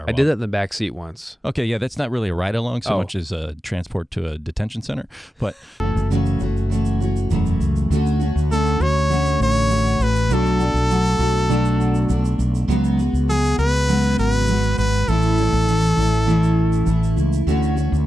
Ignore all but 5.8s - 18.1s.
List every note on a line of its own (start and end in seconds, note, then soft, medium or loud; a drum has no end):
5.80 5.92 F#1 medium
5.80 6.10 E3 soft
5.80 6.10 A3 soft
5.80 6.11 C#4 medium
5.80 6.10 F#4 medium
5.80 6.11 A4 medium
5.95 6.37 F#1 loud
5.95 shaker soft
6.10 6.40 F#2 medium
6.10 6.40 C#3 medium
6.10 6.41 E3 medium
6.10 6.41 A3 medium
6.10 6.40 C#4 loud
6.10 6.39 F#4 medium
6.10 shaker medium
6.26 shaker medium
6.40 7.26 F#1 medium
6.40 6.68 E3 medium
6.40 6.70 A3 medium
6.40 6.70 C#4 medium
6.40 6.70 F#4 medium
6.40 shaker soft
6.57 shaker soft
6.70 7.00 E3 medium
6.70 7.01 A3 medium
6.70 7.00 C#4 medium
6.70 6.99 F#4 medium
6.70 shaker medium
6.85 shaker medium
7.00 7.30 E3 medium
7.00 7.30 A3 soft
7.00 7.31 C#4 medium
7.00 7.30 F#4 medium
7.00 shaker soft
7.16 shaker soft
7.30 7.58 E1 loud
7.30 7.90 F#2 medium
7.30 7.90 C#3 medium
7.30 7.90 E3 medium
7.30 7.91 A3 medium
7.30 7.91 C#4 medium
7.30 7.92 F#4 medium
7.30 shaker medium
7.46 shaker soft
7.60 7.88 C#2 medium
7.60 shaker soft
7.76 shaker soft
7.90 8.32 D2 medium
7.90 8.20 D3 medium
7.90 8.21 A3 loud
7.90 8.20 C#4 loud
7.90 8.18 F#4 loud
7.90 shaker medium
8.06 shaker soft
8.19 8.50 A3 medium
8.19 8.50 C#4 medium
8.19 8.50 F#4 medium
8.19 shaker soft
8.36 8.77 D2 loud
8.36 shaker soft
8.50 8.80 D3 medium
8.50 8.81 A3 medium
8.50 8.79 C#4 medium
8.50 8.78 F#4 medium
8.50 8.83 A4 loud
8.50 shaker medium
8.66 shaker medium
8.79 9.36 D2 medium
8.79 9.09 A3 soft
8.79 9.09 C#4 soft
8.79 9.09 F#4 soft
8.79 9.41 C#5 loud
8.79 shaker soft
8.97 shaker soft
9.09 9.69 D3 medium
9.09 9.70 A3 medium
9.09 9.70 C#4 medium
9.09 9.71 F#4 medium
9.09 shaker medium
9.26 shaker medium
9.40 9.96 A1 medium
9.40 10.04 C#5 loud
9.40 shaker soft
9.56 shaker soft
9.69 10.00 D3 medium
9.69 10.00 A3 medium
9.69 10.00 C#4 medium
9.69 9.98 F#4 medium
9.69 shaker medium
9.86 shaker soft
9.99 10.27 A1 medium
9.99 10.29 A3 soft
9.99 10.30 C#4 soft
9.99 10.30 F#4 soft
9.99 10.35 B4 loud
9.99 shaker medium
10.16 shaker medium
10.29 10.71 B1 loud
10.29 10.60 B2 medium
10.29 10.60 F#3 medium
10.29 10.60 A3 medium
10.29 10.60 D4 medium
10.29 10.58 F#4 medium
10.29 shaker medium
10.33 12.41 A4 loud
10.46 shaker medium
10.60 10.89 A3 soft
10.60 10.90 D4 medium
10.60 10.89 F#4 medium
10.60 shaker medium
10.74 11.15 B1 medium
10.74 shaker soft
10.90 11.19 F#3 medium
10.90 11.20 A3 medium
10.90 11.20 D4 medium
10.90 11.19 F#4 medium
10.90 shaker medium
11.05 shaker medium
11.19 12.05 B1 loud
11.19 11.49 A3 soft
11.19 11.49 D4 medium
11.19 11.49 F#4 medium
11.19 shaker soft
11.37 shaker soft
11.49 12.09 B2 medium
11.49 12.08 F#3 medium
11.49 12.08 A3 loud
11.49 12.09 D4 loud
11.49 12.10 F#4 loud
11.49 shaker medium
11.65 shaker medium
11.81 shaker soft
11.95 shaker soft
12.09 12.37 B1 medium
12.09 12.68 F#3 medium
12.09 12.68 A3 medium
12.09 12.69 D4 medium
12.09 12.69 F#4 medium
12.09 shaker medium
12.25 shaker medium
12.39 12.66 B1 loud
12.39 shaker medium
12.55 shaker medium
12.68 13.10 C#2 loud
12.68 12.98 C#3 medium
12.68 12.98 F#3 loud
12.68 12.98 G#3 loud
12.68 12.97 B3 loud
12.68 12.96 F#4 loud
12.68 shaker medium
12.84 shaker medium
12.97 13.27 G#3 medium
12.97 13.28 B3 medium
12.97 13.28 F#4 medium
12.97 shaker soft
13.13 13.55 C#2 medium
13.13 shaker soft
13.28 13.58 F#3 medium
13.28 13.58 G#3 medium
13.28 13.58 B3 medium
13.28 13.56 F#4 medium
13.28 13.57 G#4 loud
13.28 shaker medium
13.45 shaker medium
13.58 14.14 C#2 medium
13.58 13.88 G#3 soft
13.58 13.88 B3 soft
13.58 13.88 F#4 medium
13.58 14.15 B4 loud
13.58 shaker soft
13.75 shaker soft
13.88 14.48 C#3 medium
13.88 14.46 F#3 medium
13.88 14.47 G#3 medium
13.88 14.48 B3 medium
13.88 14.49 F#4 medium
13.88 shaker medium
14.03 shaker medium
14.18 14.74 G#1 medium
14.18 14.75 B4 loud
14.18 shaker soft
14.33 shaker soft
14.47 15.08 F#3 medium
14.47 15.08 G#3 medium
14.47 15.09 B3 medium
14.47 15.09 F#4 medium
14.47 shaker medium
14.63 shaker soft
14.78 15.06 G#1 medium
14.78 15.10 B4 loud
14.78 shaker medium
14.93 shaker soft
15.08 15.49 A1 loud
15.08 15.38 A2 medium
15.08 15.38 E3 medium
15.08 15.38 A3 medium
15.08 15.38 C#4 medium
15.08 15.36 E4 loud
15.08 17.17 A4 loud
15.08 shaker medium
15.22 shaker medium
15.37 15.66 A3 medium
15.37 15.67 C#4 medium
15.37 15.68 E4 medium
15.37 shaker soft
15.53 15.94 A1 loud
15.53 shaker soft
15.67 15.97 E3 medium
15.67 15.98 A3 medium
15.67 15.97 C#4 medium
15.67 15.95 E4 medium
15.67 shaker medium
15.83 shaker medium
15.97 16.83 A1 medium
15.97 16.26 A3 soft
15.97 16.27 C#4 medium
15.97 16.27 E4 medium
16.14 shaker soft
16.26 16.86 A2 medium
16.26 16.84 E3 loud
16.26 16.86 A3 loud
16.26 16.87 C#4 medium
16.26 16.87 E4 loud
16.26 shaker medium
16.43 shaker medium
16.72 shaker soft
16.86 17.14 A1 loud
16.86 17.16 E3 medium
16.86 17.17 A3 medium
16.86 17.16 C#4 medium
16.86 17.15 E4 medium
16.86 shaker medium
17.03 shaker soft
17.16 17.45 C#2 loud
17.16 17.46 A3 soft
17.16 17.47 C#4 soft
17.16 17.46 E4 medium
17.16 shaker medium
17.33 shaker medium
17.47 17.88 D2 medium
17.47 17.77 D3 medium
17.47 17.76 A3 loud
17.47 17.76 C#4 loud
17.47 17.74 F#4 loud
17.47 shaker medium
17.63 shaker medium
17.75 18.05 A3 medium
17.75 18.07 C#4 medium
17.75 18.06 F#4 medium
17.75 shaker soft
17.92 18.07 D2 loud
17.92 shaker soft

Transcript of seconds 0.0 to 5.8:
I did that in the back seat once. Okay, yeah, that's not really a ride-along so Oh. much as a transport to a detention center, but.